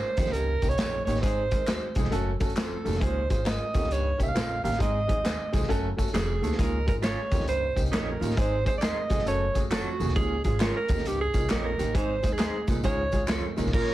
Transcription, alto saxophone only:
Already playing: C5
0.32 A#4
0.69 C#5
1.05 C#5
1.21 C5
2.57 A4
3.01 C5
3.31 C5
3.47 D#5
3.92 C#5
4.23 E5
4.29 F5
4.64 F5
4.82 D#5
6.14 G#4
6.59 A#4
6.89 A#4
7.04 C#5
7.49 C5
7.94 A#4
8.38 C5
8.67 C5
8.78 D5
8.82 D#5
9.28 C#5
9.72 F#4
10.16 G#4
10.45 G#4
10.62 A#4
10.77 A#4
11.08 G4
11.21 G#4
11.51 A#4
11.65 A#4
11.96 C5
12.33 G#4
12.85 C#5
13.75 A#4

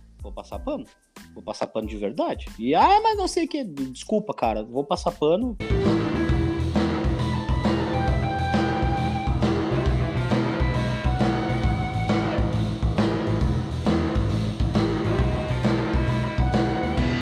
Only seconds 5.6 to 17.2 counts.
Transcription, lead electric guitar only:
Already playing: A4
5.70 G4
5.85 E4
6.00 D4
6.14 E4
7.19 B5
7.35 A5
7.50 B5
7.64 A#5
7.80 A5
7.93 G5
8.08 E5
8.23 G5
8.39 G5
9.71 G4 E5
9.86 B4 E5
10.01 B4 E5
10.15 C5 A5
10.31 C5 A5
10.46 C5 A5
10.60 D#5 B5
10.75 D#5 B5
10.90 D#5 B5
11.06 F#5
15.06 G4 E5
15.21 F#4 D#5
15.35 F#4 D#5
15.50 C5 A5
15.66 C5 A5
15.79 C5 A5
15.95 D#5 B5
16.09 D#5 B5
16.24 D#5 B5
16.40 F#5
16.97 E5

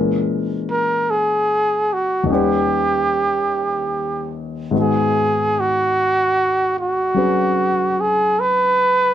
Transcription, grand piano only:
Already playing: A#2 E3 G#3 C#4 A#4
2.23 D#2 D#3
2.28 G3 C#4
2.33 B4 F#5
4.71 G#2 D#3 B3
4.75 F#4
7.14 F#3 C#4 G#4 B4

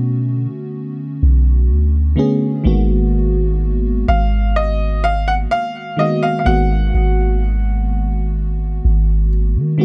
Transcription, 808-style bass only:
Already playing: B2
1.23 B1
1.70 D2
2.65 G#1
4.08 G#1
6.46 G#1
6.94 G#1
8.85 G#1
9.56 D#3

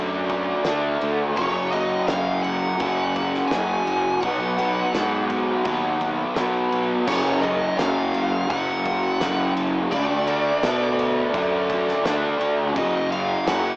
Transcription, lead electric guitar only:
1.37 C#5
1.72 D#5
2.07 F5
2.43 F#5
3.47 G#5
4.21 F#5
7.07 C#5
7.41 D#5
7.78 F5
8.50 F#5
9.92 D5
12.77 D#5
13.12 F5
13.48 F#5

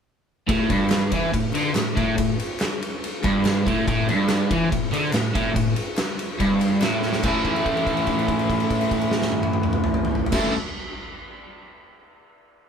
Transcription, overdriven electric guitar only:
0.48 A2
0.70 G2
1.12 E3
1.33 A2
1.54 D3
1.75 A2
1.96 A2
2.18 A2
3.23 G2
3.66 A2
3.87 A2
4.08 G2
4.51 E3
4.71 A2
4.93 D3
5.14 A2
5.35 A2
5.55 A2
6.39 G2
6.81 A2
7.24 A2 A3 C#4 E4 A4
10.32 A2 A3 C#4 E4 A4

